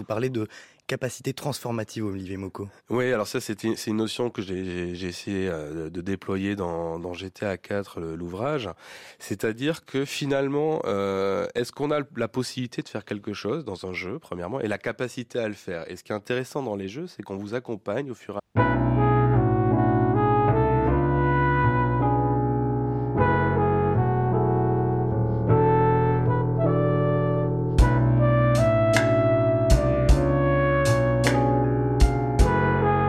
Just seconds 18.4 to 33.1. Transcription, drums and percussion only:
27.78 kick medium
27.78 closed hi-hat medium
28.55 closed hi-hat medium
28.93 finger snap medium
28.93 closed hi-hat medium
29.70 kick medium
29.70 closed hi-hat medium
30.09 kick medium
30.09 closed hi-hat medium
30.85 closed hi-hat medium
31.24 finger snap medium
31.24 closed hi-hat medium
32.00 kick medium
32.00 closed hi-hat medium
32.39 kick medium
32.39 closed hi-hat medium

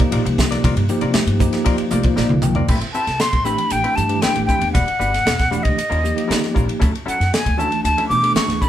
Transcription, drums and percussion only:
0.00 kick medium
0.00 ride medium
0.12 ride medium
0.26 ride medium
0.38 kick medium
0.38 snare loud
0.38 hi-hat pedal medium
0.38 muted conga soft
0.38 high conga medium
0.52 snare soft
0.52 ride medium
0.64 kick loud
0.64 ride medium
0.64 muted conga soft
0.77 ride medium
0.89 hi-hat pedal medium
1.01 ride medium
1.14 snare loud
1.14 ride medium
1.14 high conga medium
1.14 low conga medium
1.27 ride medium
1.40 kick medium
1.40 hi-hat pedal medium
1.53 snare soft
1.53 ride medium
1.66 kick medium
1.66 ride medium
1.66 muted conga soft
1.78 ride medium
1.91 hi-hat pedal medium
1.91 muted conga soft
1.91 high conga medium
2.03 kick medium
2.03 ride medium
2.17 snare medium
2.17 high conga medium
2.29 high tom medium
2.42 hi-hat pedal medium
2.42 mid tom medium
2.42 muted conga soft
2.55 floor tom medium
2.68 kick medium
2.68 crash medium
2.81 ride medium
2.94 hi-hat pedal medium
3.07 snare soft
3.07 ride medium
3.20 snare medium
3.20 hi-hat pedal medium
3.20 ride medium
3.33 kick medium
3.33 ride medium
3.45 hi-hat pedal medium
3.58 ride medium
3.70 hi-hat pedal medium
3.70 ride medium
3.84 ride medium
3.97 hi-hat pedal medium
4.09 ride medium
4.22 snare medium
4.22 hi-hat pedal medium
4.22 ride medium
4.35 ride medium
4.49 kick medium
4.49 hi-hat pedal medium
4.61 ride medium
4.75 kick loud
4.75 hi-hat pedal medium
4.75 ride medium
4.88 ride medium
5.01 hi-hat pedal medium
5.14 snare soft
5.14 ride medium
5.26 snare loud
5.26 hi-hat pedal medium
5.26 ride medium
5.39 kick medium
5.39 snare soft
5.39 ride medium
5.52 hi-hat pedal medium
5.65 kick medium
5.65 ride medium
5.78 hi-hat pedal medium
5.78 ride medium
5.92 ride medium
6.05 hi-hat pedal medium
6.18 ride medium
6.31 snare loud
6.31 hi-hat pedal medium
6.31 ride medium
6.44 snare soft
6.44 ride medium
6.56 kick medium
6.56 hi-hat pedal medium
6.69 ride medium
6.82 kick medium
6.82 hi-hat pedal medium
6.82 ride medium
6.95 ride soft
7.08 hi-hat pedal medium
7.21 snare soft
7.21 ride medium
7.34 snare loud
7.34 hi-hat pedal medium
7.34 ride medium
7.46 kick medium
7.46 ride medium
7.59 hi-hat pedal medium
7.72 ride medium
7.85 hi-hat pedal medium
7.85 ride medium
7.98 ride medium
8.11 hi-hat pedal medium
8.24 ride medium
8.36 snare loud
8.36 hi-hat pedal medium
8.36 ride medium
8.50 snare soft
8.50 ride medium
8.62 kick medium
8.62 hi-hat pedal medium

